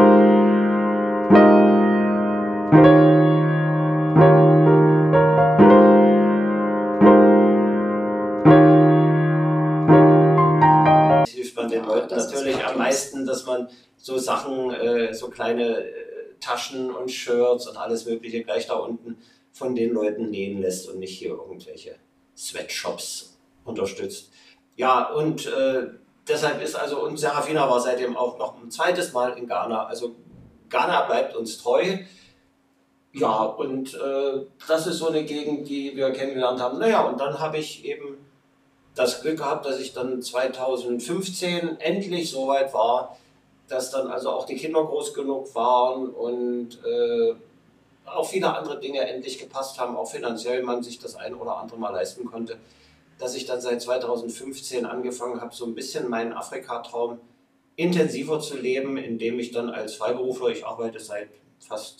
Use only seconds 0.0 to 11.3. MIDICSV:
0, 0, Header, 1, 2, 480
1, 0, Start_track
1, 0, Key_signature, -4, "major"
1, 0, Tempo, 952381
1, 1381, Time_signature, 6, 3, 24, 8
1, 5671, End_track
2, 0, Start_track
2, 0, Title_t, "Grand piano"
2, 0, Program_c, 0, 0
2, 0, Note_on_c, 0, 56, 81
2, 0, Note_on_c, 0, 63, 69
2, 0, Note_on_c, 0, 65, 72
2, 0, Note_on_c, 0, 67, 70
2, 0, Note_on_c, 0, 70, 74
2, 0, Note_on_c, 0, 72, 83
2, 46, Control_c, 0, 64, 127
2, 600, Note_off_c, 0, 56, 0
2, 602, Note_off_c, 0, 63, 0
2, 605, Note_off_c, 0, 65, 0
2, 607, Note_off_c, 0, 67, 0
2, 610, Note_off_c, 0, 70, 0
2, 612, Note_off_c, 0, 72, 0
2, 656, Note_on_c, 0, 56, 64
2, 661, Note_on_c, 0, 63, 58
2, 667, Note_on_c, 0, 65, 65
2, 673, Note_on_c, 0, 67, 61
2, 677, Note_on_c, 0, 70, 62
2, 682, Note_on_c, 0, 75, 76
2, 1320, Note_off_c, 0, 56, 0
2, 1323, Note_off_c, 0, 63, 0
2, 1325, Note_off_c, 0, 65, 0
2, 1329, Note_off_c, 0, 67, 0
2, 1331, Note_off_c, 0, 70, 0
2, 1333, Note_off_c, 0, 75, 0
2, 1371, Note_on_c, 0, 51, 70
2, 1379, Note_on_c, 0, 63, 70
2, 1386, Note_on_c, 0, 65, 65
2, 1387, Control_c, 0, 64, 0
2, 1392, Note_on_c, 0, 67, 63
2, 1399, Note_on_c, 0, 72, 65
2, 1423, Note_off_c, 0, 72, 0
2, 1431, Note_on_c, 0, 73, 89
2, 1466, Control_c, 0, 64, 127
2, 2037, Note_off_c, 0, 51, 0
2, 2041, Note_off_c, 0, 63, 0
2, 2045, Note_off_c, 0, 65, 0
2, 2048, Note_off_c, 0, 67, 0
2, 2068, Note_off_c, 0, 73, 0
2, 2095, Note_on_c, 0, 51, 67
2, 2101, Note_on_c, 0, 63, 61
2, 2108, Note_on_c, 0, 65, 59
2, 2116, Note_on_c, 0, 67, 59
2, 2122, Note_on_c, 0, 73, 70
2, 2344, Note_off_c, 0, 67, 0
2, 2348, Note_on_c, 0, 70, 53
2, 2351, Note_on_c, 0, 67, 47
2, 2352, Note_off_c, 0, 73, 0
2, 2573, Note_off_c, 0, 70, 0
2, 2575, Note_off_c, 0, 67, 0
2, 2586, Note_on_c, 0, 73, 65
2, 2592, Note_on_c, 0, 70, 56
2, 2698, Note_off_c, 0, 73, 0
2, 2701, Note_off_c, 0, 70, 0
2, 2709, Note_on_c, 0, 77, 52
2, 2711, Note_on_c, 0, 73, 43
2, 2759, Note_off_c, 0, 51, 0
2, 2763, Note_off_c, 0, 63, 0
2, 2766, Note_off_c, 0, 65, 0
2, 2815, Note_on_c, 0, 56, 69
2, 2820, Note_on_c, 0, 63, 71
2, 2824, Note_on_c, 0, 65, 67
2, 2829, Control_c, 0, 64, 0
2, 2830, Note_on_c, 0, 67, 65
2, 2833, Note_on_c, 0, 70, 63
2, 2840, Note_on_c, 0, 71, 65
2, 2863, Note_off_c, 0, 71, 0
2, 2873, Note_on_c, 0, 72, 81
2, 2903, Control_c, 0, 64, 127
2, 2934, Note_off_c, 0, 73, 0
2, 2934, Note_off_c, 0, 77, 0
2, 3480, Note_off_c, 0, 56, 0
2, 3482, Note_off_c, 0, 63, 0
2, 3484, Note_off_c, 0, 65, 0
2, 3487, Note_off_c, 0, 67, 0
2, 3489, Note_off_c, 0, 70, 0
2, 3509, Note_off_c, 0, 72, 0
2, 3532, Note_on_c, 0, 56, 66
2, 3538, Note_on_c, 0, 63, 60
2, 3545, Note_on_c, 0, 65, 56
2, 3549, Note_on_c, 0, 67, 57
2, 3553, Note_on_c, 0, 70, 57
2, 3559, Note_on_c, 0, 72, 78
2, 4198, Note_off_c, 0, 56, 0
2, 4201, Note_off_c, 0, 63, 0
2, 4205, Note_off_c, 0, 65, 0
2, 4207, Note_off_c, 0, 67, 0
2, 4209, Note_off_c, 0, 70, 0
2, 4212, Note_off_c, 0, 72, 0
2, 4260, Note_on_c, 0, 51, 79
2, 4266, Note_on_c, 0, 63, 69
2, 4268, Control_c, 0, 64, 0
2, 4272, Note_on_c, 0, 65, 70
2, 4279, Note_on_c, 0, 67, 71
2, 4287, Note_on_c, 0, 73, 80
2, 4367, Control_c, 0, 64, 127
2, 4922, Note_off_c, 0, 51, 0
2, 4925, Note_off_c, 0, 63, 0
2, 4928, Note_off_c, 0, 65, 0
2, 4932, Note_off_c, 0, 67, 0
2, 4935, Note_off_c, 0, 73, 0
2, 4979, Note_on_c, 0, 51, 70
2, 4985, Note_on_c, 0, 63, 67
2, 4991, Note_on_c, 0, 65, 63
2, 4997, Note_on_c, 0, 67, 61
2, 5005, Note_on_c, 0, 73, 68
2, 5230, Note_on_c, 0, 84, 53
2, 5233, Note_off_c, 0, 73, 0
2, 5340, Note_off_c, 0, 84, 0
2, 5350, Note_on_c, 0, 82, 65
2, 5355, Note_on_c, 0, 79, 54
2, 5460, Note_off_c, 0, 82, 0
2, 5462, Note_off_c, 0, 79, 0
2, 5471, Note_on_c, 0, 79, 65
2, 5475, Note_on_c, 0, 75, 54
2, 5581, Note_off_c, 0, 79, 0
2, 5583, Note_off_c, 0, 75, 0
2, 5592, Note_on_c, 0, 77, 52
2, 5596, Note_on_c, 0, 73, 47
2, 5642, Note_off_c, 0, 51, 0
2, 5644, Note_off_c, 0, 63, 0
2, 5648, Note_off_c, 0, 65, 0
2, 5651, Note_off_c, 0, 67, 0
2, 5671, Note_off_c, 0, 73, 0
2, 5671, Note_off_c, 0, 77, 0
2, 5671, End_track
0, 0, End_of_file